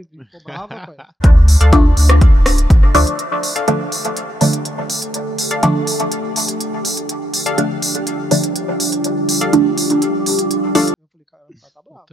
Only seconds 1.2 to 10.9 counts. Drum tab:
HH |x-oxx-oxx-oxx-ox|x-oxx-oxx-oxx-ox|x-oxx-oxx-oxx-ox|x-oxx-oxx-oxx-ox|
SD |-------r--r-----|----------------|----------------|----------------|
BD |o---o---o---o---|----------------|----------------|----------------|

HH |x-oxx-oxx-oxx-ox|
SD |----------------|
BD |----------------|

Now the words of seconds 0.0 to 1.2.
Ele ficou bravo, rapaz.